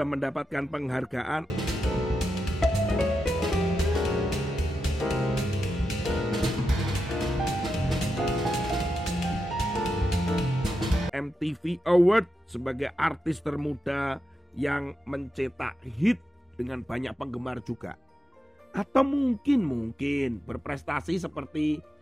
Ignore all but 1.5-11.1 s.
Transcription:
1.50 1.67 F#2 medium
1.57 snare soft
1.67 1.93 A2 medium
1.67 kick soft
1.67 snare soft
1.67 hi-hat pedal medium
1.67 ride medium
1.83 2.18 F#3 medium
1.83 2.19 B3 soft
1.83 2.19 C4 soft
1.83 2.19 D#4 medium
1.83 2.19 A4 medium
1.83 kick soft
1.83 ride medium
1.94 2.19 B2 medium
1.94 kick soft
2.10 kick soft
2.21 2.46 F#2 medium
2.21 kick soft
2.21 hi-hat pedal medium
2.21 ride medium
2.37 ride soft
2.47 2.72 E2 medium
2.47 kick soft
2.47 ride medium
2.62 2.88 E5 loud
2.62 kick medium
2.62 ride medium
2.73 2.99 G#2 medium
2.73 hi-hat pedal medium
2.89 2.99 F#3 medium
2.89 2.99 B3 medium
2.89 3.00 D#4 medium
2.89 2.99 E4 medium
2.89 3.00 G#4 medium
2.89 2.93 D#5 medium
2.89 kick soft
2.89 ride soft
2.99 3.25 D#2 medium
2.99 3.24 C#5 medium
2.99 kick soft
2.99 ride medium
3.26 3.52 E2 medium
3.26 3.42 B4 medium
3.26 kick soft
3.26 hi-hat pedal soft
3.26 ride medium
3.42 3.51 G#4 medium
3.42 snare medium
3.42 ride soft
3.52 3.78 F2 medium
3.52 3.77 G4 medium
3.52 kick soft
3.52 ride medium
3.79 4.04 D#2 medium
3.79 4.24 G#4 medium
3.79 kick soft
3.79 hi-hat pedal medium
3.79 ride medium
3.95 4.30 G#3 medium
3.95 4.29 C#4 medium
3.95 4.30 D4 medium
3.95 4.30 F#4 medium
3.95 4.30 A#4 medium
3.95 snare soft
3.95 ride soft
4.05 4.30 A#1 medium
4.05 kick soft
4.05 ride medium
4.24 4.44 G4 medium
4.32 4.57 C#2 medium
4.32 kick soft
4.32 hi-hat pedal medium
4.32 ride medium
4.58 4.84 D#2 medium
4.58 kick soft
4.58 ride medium
4.84 5.10 D2 medium
4.84 kick soft
4.84 hi-hat pedal medium
4.84 ride medium
5.00 5.35 G#3 medium
5.00 5.35 C4 medium
5.00 5.35 E4 medium
5.00 5.35 G4 medium
5.00 5.35 A#4 medium
5.00 ride soft
5.10 5.36 C2 medium
5.10 kick soft
5.10 ride medium
5.37 5.63 G2 medium
5.37 kick soft
5.37 hi-hat pedal medium
5.37 ride medium
5.53 ride soft
5.63 5.89 F2 medium
5.63 kick soft
5.63 ride medium
5.79 kick soft
5.90 5.99 G#2 medium
5.90 kick soft
5.90 hi-hat pedal soft
5.90 ride medium
5.99 6.07 F2 medium
6.05 6.16 D#2 medium
6.05 6.40 G#3 medium
6.05 6.40 B3 medium
6.05 6.40 D4 medium
6.05 6.40 F4 medium
6.05 6.40 A#4 medium
6.05 ride medium
6.17 6.41 A#2 medium
6.32 snare medium
6.42 6.68 B2 medium
6.42 snare medium
6.42 hi-hat pedal medium
6.58 mid tom medium
6.69 6.94 G2 medium
6.69 kick medium
6.69 crash medium
6.78 snare soft
6.87 snare soft
6.95 7.20 D#2 medium
6.95 kick soft
6.95 hi-hat pedal soft
6.95 ride medium
7.09 7.45 A#3 medium
7.09 7.45 D4 medium
7.09 7.45 D#4 medium
7.09 7.45 F4 medium
7.09 7.36 D#5 medium
7.09 ride soft
7.21 7.47 C2 medium
7.21 kick soft
7.21 snare soft
7.21 ride medium
7.37 7.63 G5 medium
7.37 kick soft
7.47 7.73 G1 medium
7.47 kick soft
7.47 hi-hat pedal soft
7.47 ride medium
7.63 7.99 D#5 medium
7.63 snare soft
7.74 8.00 F1 medium
7.74 kick soft
7.74 ride medium
7.90 snare soft
8.01 8.27 G#1 medium
8.01 kick soft
8.01 hi-hat pedal medium
8.01 ride medium
8.17 8.51 B3 medium
8.17 8.52 D4 medium
8.17 8.52 F4 medium
8.17 8.52 G#4 medium
8.17 8.43 F5 medium
8.17 ride soft
8.27 8.53 A#1 medium
8.27 kick soft
8.27 ride medium
8.37 snare soft
8.45 8.69 G#5 medium
8.45 snare soft
8.53 8.79 B1 medium
8.53 kick soft
8.53 hi-hat pedal medium
8.53 ride medium
8.63 snare soft
8.69 9.04 F5 medium
8.69 snare soft
8.69 ride soft
8.80 9.06 D#2 medium
8.80 kick soft
8.80 ride medium
8.96 ride soft
9.06 9.32 F2 medium
9.06 kick soft
9.06 hi-hat pedal medium
9.06 ride medium
9.22 9.48 G5 medium
9.22 ride medium
9.32 9.47 G2 medium
9.32 kick soft
9.48 9.74 A#5 loud
9.48 muted upright bass stroke soft
9.59 9.84 G#2 medium
9.59 kick soft
9.59 hi-hat pedal medium
9.59 ride medium
9.74 10.09 A#3 medium
9.74 10.09 D4 medium
9.74 10.10 F4 medium
9.74 10.10 A4 medium
9.74 10.10 A5 medium
9.74 ride soft
9.85 10.11 G2 medium
9.85 kick soft
9.85 ride medium
10.01 kick medium
10.12 10.37 F2 medium
10.12 kick soft
10.12 hi-hat pedal medium
10.12 ride medium
10.27 10.37 A#3 medium
10.27 10.37 D4 medium
10.27 10.37 E4 medium
10.27 10.37 A4 medium
10.27 ride soft
10.38 10.63 C3 medium
10.38 kick soft
10.38 ride medium
10.64 10.90 A2 medium
10.64 snare soft
10.64 hi-hat pedal medium
10.81 snare medium
10.91 11.10 F2 medium
10.91 11.07 D5 medium
10.91 kick medium
10.91 crash medium

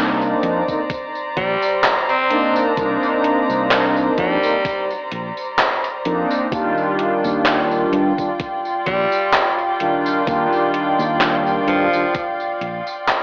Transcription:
0.00 0.33 C2 medium
0.00 0.62 A#3 medium
0.00 0.62 C4 medium
0.00 0.61 D4 loud
0.00 0.63 D#4 loud
0.00 6.48 C5 medium
0.00 6.48 D5 medium
0.00 6.48 A#5 medium
0.21 tambourine soft
0.43 0.61 F2 loud
0.43 closed hi-hat medium
0.68 0.79 D3 medium
0.68 0.79 A#3 medium
0.68 0.80 C4 medium
0.68 0.80 D#4 medium
0.68 kick medium
0.68 tambourine medium
0.90 kick loud
0.90 closed hi-hat medium
0.90 tambourine soft
1.15 tambourine soft
1.37 1.55 A#1 medium
1.37 1.94 G3 loud
1.37 kick loud
1.37 closed hi-hat medium
1.62 tambourine medium
1.84 clap loud
1.84 closed hi-hat medium
1.84 tambourine soft
2.09 2.65 C4 medium
2.09 closed hi-hat soft
2.09 tambourine soft
2.30 2.72 A#3 medium
2.30 2.72 C4 medium
2.30 2.72 D4 medium
2.30 2.73 D#4 medium
2.30 closed hi-hat medium
2.56 tambourine medium
2.76 2.96 C2 loud
2.76 4.37 A#3 medium
2.76 4.37 C4 medium
2.76 4.36 D4 medium
2.76 4.38 D#4 loud
2.76 kick loud
2.76 closed hi-hat medium
2.76 tambourine soft
3.03 tambourine soft
3.24 closed hi-hat medium
3.49 4.08 C2 medium
3.49 tambourine medium
3.71 clap loud
3.71 closed hi-hat medium
3.71 tambourine soft
3.96 tambourine soft
4.18 4.36 F2 loud
4.18 4.90 G3 loud
4.18 kick medium
4.18 closed hi-hat medium
4.42 4.54 D3 medium
4.42 4.54 A#3 medium
4.42 4.54 C4 medium
4.42 4.55 D#4 medium
4.42 tambourine medium
4.65 kick loud
4.65 closed hi-hat medium
4.65 tambourine soft
4.90 tambourine soft
5.11 5.30 A#1 medium
5.11 closed hi-hat medium
5.37 tambourine medium
5.59 clap loud
5.59 closed hi-hat medium
5.59 tambourine soft
5.84 closed hi-hat soft
5.84 tambourine soft
6.05 6.24 F2 medium
6.05 6.47 A#3 medium
6.05 6.47 C4 medium
6.05 6.47 D4 medium
6.05 6.47 D#4 medium
6.05 closed hi-hat medium
6.31 tambourine medium
6.50 6.71 D#2 loud
6.50 8.11 D#3 loud
6.50 8.12 G3 medium
6.50 8.12 D4 medium
6.50 13.23 F4 medium
6.50 8.13 F4 loud
6.50 13.23 D5 medium
6.50 13.23 G5 medium
6.50 kick loud
6.50 closed hi-hat medium
6.50 tambourine soft
6.78 tambourine soft
6.99 closed hi-hat medium
7.25 7.84 D#2 medium
7.25 tambourine medium
7.46 clap loud
7.46 closed hi-hat medium
7.46 tambourine soft
7.71 tambourine soft
7.93 8.11 G2 loud
7.93 closed hi-hat medium
8.17 8.29 D#3 medium
8.17 8.29 G3 medium
8.17 8.29 D4 medium
8.17 8.29 F4 medium
8.17 kick medium
8.17 tambourine soft
8.40 kick loud
8.40 closed hi-hat medium
8.40 tambourine soft
8.65 tambourine soft
8.86 9.05 A#1 medium
8.86 9.43 G3 loud
8.86 kick loud
8.86 closed hi-hat medium
9.12 tambourine medium
9.33 clap loud
9.33 closed hi-hat medium
9.33 tambourine soft
9.59 closed hi-hat soft
9.59 tambourine soft
9.80 10.22 D#3 medium
9.80 10.22 G3 medium
9.80 10.22 D4 medium
9.80 10.22 F4 medium
9.80 closed hi-hat medium
10.06 tambourine medium
10.25 10.46 D#2 loud
10.25 11.86 D#3 medium
10.25 11.87 G3 medium
10.25 11.87 D4 medium
10.25 11.88 F4 loud
10.25 13.23 F5 medium
10.25 kick loud
10.25 closed hi-hat medium
10.25 tambourine soft
10.53 tambourine soft
10.74 closed hi-hat medium
10.99 11.58 D#2 medium
10.99 tambourine medium
11.21 clap loud
11.21 closed hi-hat medium
11.21 tambourine soft
11.46 tambourine soft
11.67 11.86 G2 loud
11.67 12.25 F3 medium
11.67 closed hi-hat medium
11.93 12.04 D#3 medium
11.93 12.04 G3 medium
11.93 12.05 D4 medium
11.93 12.05 F4 medium
11.93 tambourine medium
12.15 kick loud
12.15 closed hi-hat medium
12.15 tambourine soft
12.40 tambourine soft
12.61 12.80 A#1 medium
12.61 closed hi-hat medium
12.87 tambourine medium
13.08 clap loud
13.08 closed hi-hat medium
13.08 tambourine soft

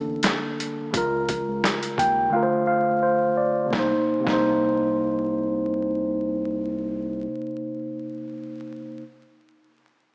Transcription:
0.00 0.20 A1 medium
0.00 0.89 D3 medium
0.00 0.90 A#3 medium
0.00 0.91 D4 medium
0.00 0.92 A4 medium
0.23 snare loud
0.23 closed hi-hat medium
0.60 closed hi-hat medium
0.91 1.42 C#2 loud
0.91 2.29 C#3 medium
0.91 2.30 G#3 medium
0.91 kick loud
0.91 closed hi-hat medium
0.95 2.31 F4 medium
0.95 2.32 A#4 medium
1.29 kick medium
1.29 closed hi-hat medium
1.48 1.62 C#2 medium
1.64 snare loud
1.64 closed hi-hat medium
1.83 closed hi-hat medium
1.98 2.29 D#2 medium
1.98 2.31 G5 medium
1.98 kick medium
1.98 closed hi-hat medium
2.30 3.68 D3 medium
2.30 3.69 A3 medium
2.30 2.65 F5 medium
2.34 3.70 F4 medium
2.34 2.42 A#4 medium
2.43 3.01 C5 medium
2.67 3.00 F5 medium
3.03 3.35 C5 medium
3.37 3.70 D5 medium
3.66 3.90 C3 medium
3.70 3.94 C2 loud
3.70 3.92 A#3 medium
3.70 kick loud
3.70 snare medium
3.75 3.95 D#4 medium
3.79 3.97 C5 medium
4.20 7.94 C3 medium
4.24 7.28 C2 loud
4.24 7.97 A#3 medium
4.24 kick loud
4.24 snare medium
4.29 7.99 D#4 medium
4.33 8.01 C5 medium

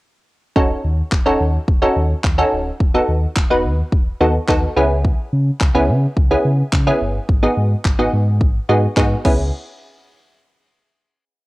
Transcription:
0.56 0.74 D#1 loud
0.56 0.96 C#4 medium
0.56 0.96 D#4 medium
0.56 0.96 F#4 medium
0.56 0.96 A4 loud
0.56 kick loud
0.84 1.02 D#2 loud
1.12 1.21 D#1 medium
1.12 kick loud
1.12 clap loud
1.26 1.35 D#1 medium
1.26 1.58 C#4 medium
1.26 1.58 D#4 medium
1.26 1.58 F#4 medium
1.26 1.58 A4 loud
1.40 1.58 D#2 loud
1.68 1.86 D#1 loud
1.68 kick loud
1.82 2.14 C#4 medium
1.82 2.14 D#4 medium
1.82 2.14 F#4 medium
1.82 2.14 A4 medium
1.96 2.14 D#2 loud
2.24 2.42 D#2 loud
2.24 kick loud
2.24 clap loud
2.38 2.70 C#4 medium
2.38 2.70 D#4 medium
2.38 2.71 F#4 medium
2.38 2.71 A4 loud
2.52 2.71 D1 medium
2.80 2.99 D#1 loud
2.80 kick loud
2.94 3.26 B3 medium
2.94 3.27 D#4 medium
2.94 3.27 F#4 medium
2.94 3.27 A4 medium
3.08 3.26 D#2 loud
3.36 3.46 D#1 loud
3.36 kick loud
3.36 clap loud
3.50 3.66 D#1 loud
3.50 3.91 B3 medium
3.50 3.91 D#4 medium
3.50 3.91 F#4 medium
3.50 3.91 B4 medium
3.64 3.83 D#2 loud
3.92 4.11 D#1 medium
3.92 kick loud
4.20 4.39 D#2 loud
4.20 4.37 B3 medium
4.20 4.37 D#4 medium
4.20 4.37 F#4 medium
4.20 4.37 A4 medium
4.48 4.67 D#2 medium
4.48 4.73 B3 medium
4.48 4.73 D#4 medium
4.48 4.73 F#4 medium
4.48 4.73 A4 loud
4.48 kick loud
4.48 clap loud
4.76 5.13 C#2 loud
4.76 5.55 B3 medium
4.76 5.55 C#4 medium
4.76 5.55 E4 medium
4.76 5.55 G#4 medium
5.05 kick loud
5.33 5.51 C#3 loud
5.61 5.70 C#2 loud
5.61 kick loud
5.61 clap loud
5.74 5.90 C#2 medium
5.74 6.07 B3 medium
5.74 6.07 C#4 medium
5.74 6.07 E4 medium
5.74 6.07 G#4 loud
5.89 6.07 C#3 medium
6.17 6.35 C#2 loud
6.17 kick loud
6.31 6.63 B3 medium
6.31 6.63 C#4 medium
6.31 6.63 E4 medium
6.31 6.63 G#4 loud
6.45 6.63 C#3 loud
6.73 6.91 C#3 loud
6.73 kick loud
6.73 clap loud
6.87 7.19 B3 medium
6.87 7.19 C#4 medium
6.87 7.19 E4 medium
6.87 7.19 G#4 loud
7.01 7.19 G1 medium
7.29 7.47 G#1 loud
7.29 kick loud
7.43 7.75 B3 medium
7.43 7.75 D#4 medium
7.43 7.75 F#4 medium
7.43 7.75 G#4 medium
7.57 7.75 G#2 loud
7.85 7.94 G#1 loud
7.85 kick loud
7.85 clap loud
7.99 8.08 G#1 medium
7.99 8.39 B3 medium
7.99 8.39 D#4 medium
7.99 8.39 F#4 medium
7.99 8.39 G#4 medium
8.13 8.43 G#2 loud
8.41 8.59 G#1 loud
8.41 kick loud
8.69 8.87 G#2 medium
8.69 8.85 B3 medium
8.69 8.85 D#4 medium
8.69 8.85 F#4 medium
8.69 8.85 G#4 medium
8.97 9.15 G#2 medium
8.97 9.21 B3 medium
8.97 9.21 D#4 medium
8.97 9.21 F#4 medium
8.97 9.21 G#4 loud
8.97 kick loud
8.97 clap loud
9.25 9.51 C#2 medium
9.25 9.51 B3 medium
9.25 9.51 C#4 medium
9.25 9.51 E4 medium
9.25 9.51 G#4 medium
9.25 kick loud
9.25 crash medium

